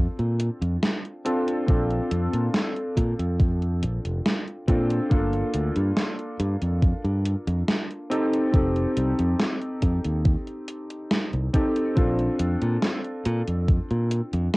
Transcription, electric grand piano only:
Already playing: C4 D4 F4 A4
1.25 C4 D4 F4 A4
1.66 C4 D4 F4 A4
4.68 C4 D4 F4 A4
5.10 A#3 D4 F4 A4
8.10 C4 D#4 G4 A4
8.52 C4 D#4 G4 A4
11.53 C4 D#4 G4 A4
11.95 C4 D4 F4 A4

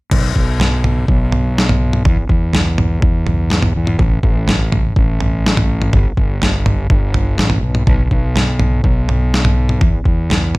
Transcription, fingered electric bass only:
0.12 B1
0.36 B1
1.09 B1
2.05 E2
2.30 E2
3.02 E2
3.76 E2
3.99 A1
4.23 A1
4.97 A1
5.94 G1
6.17 G1
6.91 G1
7.38 A1
7.63 B1
7.87 B1
8.12 B1
8.84 B1
9.82 E2
10.06 E2

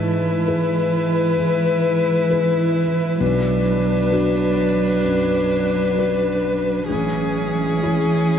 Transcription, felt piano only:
Already playing: G#2
0.47 E4 G#4 B4
1.38 G#3
2.30 E4 G#4 B4
3.20 B1
4.12 D4 F#4 B4
5.06 F#2
5.98 D4 F#4 B4
6.90 A1
7.83 E4 G#4 C#5

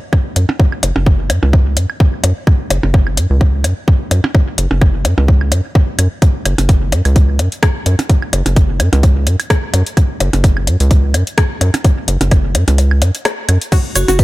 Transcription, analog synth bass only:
0.36 F#2
0.83 F#1
0.96 F#1
1.30 F#2
1.43 C#2
1.77 F#2
2.24 F#2
2.70 F#1
2.83 F#1
3.17 F#2
3.30 C#2
3.64 F#2
4.11 F#2
4.58 F#1
4.71 F#1
5.05 F#2
5.18 C#2
5.52 F#2
5.99 F#2
6.45 F#1
6.58 F#1
6.92 F#2
7.05 C#2
7.39 F#2
7.86 F#2
8.33 F#1
8.46 F#1
8.80 F#2
8.93 C#2
9.27 F#2
9.74 F#2
10.21 F#1
10.33 F#1
10.67 F#2
10.80 C#2
11.14 F#2
11.61 F#2
12.08 F#1
12.21 F#1
12.55 F#2
12.68 C#2
13.02 F#2
13.49 F#2
13.96 F#1
14.08 F#1

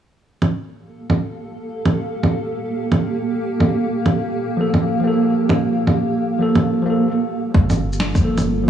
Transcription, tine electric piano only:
4.57 F3 A#3 A4
5.00 F3
5.04 A#3 A4
6.39 F3 A#3 A4
6.82 F3 A#3
6.90 A4
8.21 F3 A#3
8.25 A4
8.64 F3

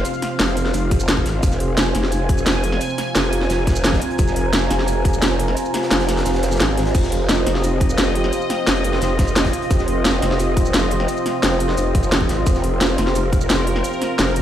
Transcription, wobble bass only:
0.40 F1
0.74 F1
1.26 G#1
1.43 F1
1.78 F1
1.95 F1
3.15 F1
3.50 F1
4.19 F1
4.53 F1
4.71 F1
5.91 F1
6.26 F1
6.60 G#1
6.95 F1
7.29 F1
7.47 F1
8.67 F1
9.02 F1
9.71 F1
10.05 F1
10.22 F1
11.43 F1
11.78 F1
12.29 G#1
12.47 F1
12.81 F1
12.98 F1
14.19 F1

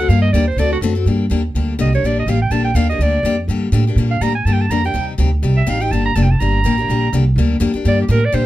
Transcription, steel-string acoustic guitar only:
0.00 C4 F#4
0.10 D3 G3 A#3 D4 G4
0.34 D3 G3 A#3 D4 G4
0.58 D3 A3 C4 F#4 A4
0.82 D3 A3 C4 F#4 A4
0.95 C4 F#4 A4
1.06 D3 G3 A#3 D4 G4
1.30 D3 G3 A#3 D4 G4
1.55 D3 G3 A#3 D4 G4
1.79 D3 G3 A#3 D4 G4
1.95 A#3 D4
2.04 D3 G3 A#3 D4 G4
2.28 D3 G3 A#3 D4 G4
2.51 D3 G3 A#3 D4 G4
2.75 D3 G3 A#3 D4 G4
2.90 A#3 D4 G4
3.01 D3 G3 A#3 D4 G4
3.25 D3 G3 A#3 D4 G4
3.49 D3 G3 A#3 D4 G4
3.72 D3 G3 A#3 D4 G4
3.87 A#3 D4 G4
3.98 D3 G3 A#3 D4 G4
4.21 D3 G3 A#3 D4 G4
4.46 D3 G3 A#3 D4 G4
4.71 D3 G3 A#3 D4 G4
4.84 A#3 D4 G4
4.94 C3 G3 C4 D#4 G4
5.18 C3 G3 C4 D#4 G4
5.43 C3 G3 C4 D#4 G4
5.67 C3 G3 C4 D#4 G4
5.80 C4 D#4 G4
5.93 D3 G3 A#3 D4 G4
6.16 D3 G3 A#3 D4 G4
6.40 D3 G3 A#3 D4 G4
6.64 D3 G3 A#3 D4 G4
6.78 A#3 D4 G4
6.89 D3 G3 A#3 D4 G4
7.13 D3 G3 A#3 D4 G4
7.38 D3 G3 A#3 D4 G4
7.60 D3 G3 A#3 D4 G4
7.74 A#3 D4 G4
7.85 D3 G3 A#3 D4 G4
8.08 D3 G3 A#3 D4 G4
8.32 D3 G3 A#3 D4 G4

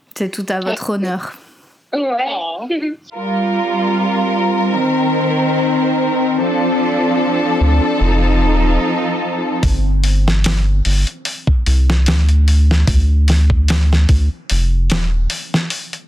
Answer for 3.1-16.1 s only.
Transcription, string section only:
3.15 G3 F4 A#4
4.75 D#3 C4
6.38 F3 D4 A4
7.99 F3 D#4

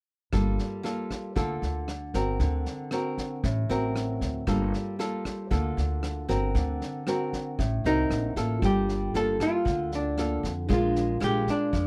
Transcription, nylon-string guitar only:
0.33 G3 A#3 F4 A4
0.83 A#3 F4 A4
1.36 D3 A#3 F4 A4
2.14 C4 F#4 A#4
2.41 D3
2.92 C4 F#4 A#4
3.44 A2
3.69 C4 F#4 A#4
4.47 G3 A#3 F4 A4
4.99 A#3 F4 A4
5.51 D3 A#3 F4 A4
6.29 C4 F#4 A#4
6.55 D3
7.07 C4 F#4 A#4
7.59 A2
7.85 C4 F#4 A#4
8.36 A#3 F4 A4
8.63 G3
9.15 A#3 F4 A4
9.40 A#3 F4 A4
9.65 D3
10.18 A#3 F4 A4
10.69 A#2 G#3 D4 F4
11.20 G#3 D4 F4
11.73 F3

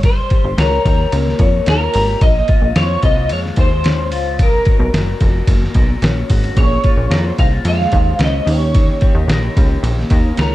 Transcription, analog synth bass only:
Already playing: G1
0.44 G1
0.58 C#2
0.85 D#2
1.13 C#2
1.39 F2
1.67 D#2
1.95 G#1
2.21 A#1
2.62 A#1
2.76 F2
3.03 C2
3.31 F2
3.57 D#2
4.12 C#2
4.39 B1
4.79 B1
4.93 F#1
5.21 F1
5.48 F#1
5.75 B1
6.02 A#1
6.30 G#1
6.57 A#1
6.97 A#1
7.10 F2
7.39 C2
7.65 F2
7.93 D#2
8.19 C#2
8.47 D#2
9.15 D#2
9.27 A#1
9.57 C#2
9.83 A#1
10.11 D#2
10.38 C#2

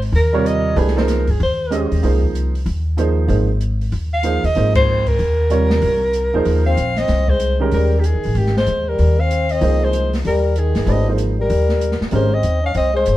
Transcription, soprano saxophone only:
0.15 A#4
0.46 D#5
0.78 G#4
0.97 A#4
1.30 G#4
1.43 C5
4.14 F5
4.45 D#5
4.75 C5
5.08 A#4
6.66 F5
6.98 D#5
7.30 C5
7.73 A#4
7.99 G4
8.05 G#4
8.38 G4
8.57 C5
8.88 A#4
9.20 F5
9.51 D#5
9.84 C5
10.27 A#4
10.58 G#4
10.91 D#5
11.41 A#4
12.15 C5
12.34 D#5
12.65 F5
12.77 D#5
12.96 C5

